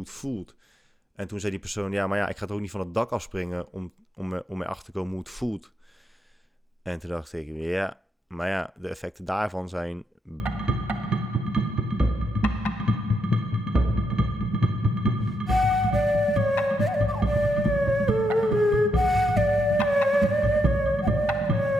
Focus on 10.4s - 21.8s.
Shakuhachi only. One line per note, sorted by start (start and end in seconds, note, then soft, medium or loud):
15.48 15.89 F#5 medium
15.93 16.38 D5 medium
16.37 16.79 C#5 medium
16.80 16.89 D5 medium
16.87 16.96 F#5 medium
16.95 17.08 D5 medium
17.08 17.12 D6 soft
17.13 17.17 A5 soft
17.13 17.15 C#6 soft
17.17 17.22 F#5 soft
17.17 17.20 G#5 soft
17.22 17.66 D5 medium
17.65 18.10 C#5 medium
18.09 18.54 A4 medium
18.52 18.86 G#4 medium
18.96 19.38 F#5 medium
19.37 19.82 D5 medium
19.80 20.24 C#5 medium
20.23 20.68 D5 medium
20.66 21.03 C#5 medium
21.03 21.10 F#5 soft
21.08 21.45 D5 medium
21.45 21.53 D5 soft
21.51 21.79 C#5 medium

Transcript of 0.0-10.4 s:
het voelt. En toen zei die persoon, ja, maar ja, ik ga ook niet van het dak afspringen om, om, om mee achter te komen hoe het voelt. En toen dacht ik, ja, maar ja, de effecten daarvan zijn